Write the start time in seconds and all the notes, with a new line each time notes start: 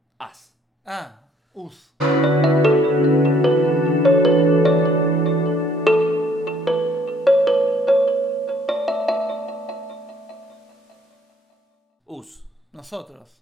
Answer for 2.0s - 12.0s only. Already playing: D3 C#4 E4 F#4 B4
2.24 D5
2.44 E5
2.64 E3 D4 A4
3.44 B4
4.05 C#5
4.25 B4
4.65 D5
5.87 A4
6.67 B4
7.27 C#5
7.47 B4
7.88 C#5
8.69 D5
8.88 E5
9.08 E5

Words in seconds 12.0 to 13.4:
Us, Nosotros.